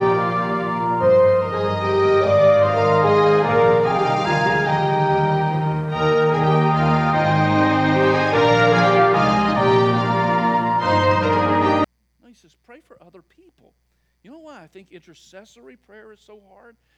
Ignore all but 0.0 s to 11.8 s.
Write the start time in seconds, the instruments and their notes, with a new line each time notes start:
Already playing: double bass section A#1, cello section A#2, harp A#2 F3 F4, viola section G4, french horn section G4, violin section D5 G5, oboe D5, flute A#5
0.08 harp A#4
0.18 viola section F4, french horn section F4, harp D5, violin section F5, flute D6
0.28 harp F5
0.38 harp A#5
0.49 harp D6
0.60 harp A#5, flute C6
0.69 harp F5, flute A#5
0.80 harp A#4
0.90 harp F4
1.00 double bass section G1, cello section G2, harp G2, viola section C5, french horn section C5, oboe D#5, violin section C6
1.11 harp G3
1.21 double bass section G1, cello section G2, harp D#4
1.32 harp A#4
1.41 double bass section G1, cello section G2, viola section A#4, french horn section A#4, violin section D#5 A#5, harp D#5
1.52 french horn section G#4, viola section G#4, harp A#4, violin section G#5
1.62 double bass section G1, cello section G2, harp A#5
1.72 harp D#6
1.82 double bass section G1, cello section G2, viola section G4, french horn section G4, violin section G5, harp A#5
1.93 harp D#5
2.03 double bass section G1, cello section G2, harp A#4
2.13 harp D#4
2.23 double bass section G#1, harp G#2, cello section G#2, viola section D5, french horn section D5, flute F5, violin section D6
2.33 harp D#3
2.43 double bass section G#1, cello section G#2, harp D#4
2.54 harp C5
2.63 double bass section G#1, cello section G#2, viola section C5, french horn section C5, violin section F5 C6, harp F5
2.73 french horn section A#4, viola section A#4, harp D#5, violin section A#5
2.84 double bass section G#1, cello section G#2, harp C6
2.94 harp F6
3.03 double bass section G#1, cello section G#2, viola section G#4, french horn section G#4, violin section D#5 G#5, harp C6
3.14 harp D#5
3.24 double bass section G#1, cello section G#2, harp C5
3.34 harp D#4
3.44 double bass section A#1, cello section A#2, harp A#2, viola section A#4, french horn section A#4, violin section D5 A#5, oboe D5, flute F5
3.54 harp F3
3.64 double bass section A#1, cello section A#2, harp D4
3.75 harp A#4
3.84 double bass section C2, harp C3, cello section C3, viola section G#4, french horn section G#4, oboe D#5, violin section F5 G#5, flute G5
3.94 harp G3, viola section G4, french horn section G4, violin section G5
4.04 double bass section C2, cello section C3, harp C4, viola section D#4, french horn section D#4, violin section D#5
4.15 harp G4
4.25 double bass section D2, cello section D3, harp D3, viola section F4, french horn section F4, violin section F5, oboe G#5, flute A#5
4.35 harp G#3
4.45 double bass section D2, cello section D3, harp A#3, viola section G#4, french horn section G#4, violin section G#5
4.56 harp G#4
4.66 double bass section D#2, harp D#3, cello section D#3, viola section G4, french horn section G4, violin section D#5 G5, oboe G5, flute A#5
4.77 harp D#4
4.88 double bass section D#2, cello section D#3, harp A#3
4.98 harp G4
5.09 double bass section D#2, cello section G3, harp A#4
5.19 harp G4
5.30 double bass section D#2, harp G5
5.41 harp A#5
5.50 double bass section D#2, cello section F3, harp G5
5.61 cello section D#3, harp A#4
5.71 double bass section D#2, harp G4
5.82 harp A#3
5.92 double bass section D#2, harp D#3, violin section A#4 G5 A#5, viola section A#4, oboe D#5, flute G5
6.02 harp A#3, violin section D#5 A#5
6.12 harp D#4, violin section A#4 G5
6.23 harp G4, violin section D#5 A#5
6.33 double bass section D#2, french horn section G3 D#4, cello section A#3, viola section G#4, harp A#4, violin section A#4 G5 G#5
6.43 viola section G4, violin section D#5 G5 A#5, harp D#5
6.53 violin section A#4 G5, harp G5
6.64 violin section D#5 A#5, harp A#5
6.73 double bass section D#2, french horn section G3 D#4, viola section F4, violin section A#4 F5 G5, harp G5
6.83 harp D#5, violin section D#5 A#5
6.93 harp G4, violin section A#4 G5
7.04 harp D#4, violin section D#5 A#5
7.13 double bass section G#1, harp G#2, cello section G#3, viola section D#4, oboe C5, violin section D#5 G5
7.20 harp D#3, viola section F4
7.25 viola section D#4, violin section C5 G#5
7.34 harp D#4, violin section D#5 G5
7.43 harp G4, violin section C5 G#5
7.53 double bass section G#1, french horn section G3 C4, cello section C4, harp C5, violin section D#5 G5
7.63 violin section C5 G#5, harp D#5
7.74 violin section D#5 G5, harp G5
7.83 violin section C5 G#5, harp C6
7.93 double bass section G#1, french horn section G3 C4, cello section D#4, viola section G4, violin section D#5 G5, harp G5
8.03 violin section C5 G#5, harp D#5
8.13 harp G4, viola section G#4, violin section D#5 G5 G#5
8.24 harp D#4, violin section C5 G#5
8.33 double bass section A#1, harp A#2, cello section D4, viola section A#4, oboe D5, violin section D5 F5 A#5, flute F5
8.44 harp F3
8.54 harp D4
8.64 harp F4
8.73 cello section F3, french horn section F3 D4, viola section G#4, harp A#4, violin section G#5
8.84 viola section G4, harp D5, violin section G5
8.94 harp F5
9.04 harp A#5
9.14 double bass section C2, harp C3, french horn section G#3 D#4, cello section G#3, viola section F4, oboe D#5, violin section D#5 F5 G#5, flute G#5
9.25 harp G#3
9.35 harp C4
9.45 harp D#4, viola section D#4, violin section D#5
9.56 double bass section A#1, harp A#2, cello section A#3, viola section G4, oboe D5, violin section D5 G5 A#5, flute A#5
9.67 harp F3
9.77 harp D4
9.88 harp F4
9.92 viola section G4
9.98 french horn section A#3 D4, viola section F4, harp A#4, violin section D5 F5 A#5
10.09 harp D5
10.19 harp F5
10.29 harp A#5
10.39 french horn section A#3 D4, harp F5
10.50 harp D5
10.61 harp F4
10.71 harp D4
10.80 double bass section G1, harp G2, french horn section A#3 D#4, cello section D#4, viola section C5, oboe D#5, violin section C6
10.92 harp G3
11.02 harp D#4
11.12 harp G4
11.22 cello section D4, harp A#4, viola section A#4, violin section D#5 A#5
11.32 viola section G#4, harp D#5, violin section G#5
11.42 harp G5
11.53 harp A#5
11.63 viola section G4, violin section D#5 G5 A#5, harp G5
11.73 harp D#5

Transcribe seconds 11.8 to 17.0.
No, he says, pray for other people. You know why I think intercessory prayer is so hard?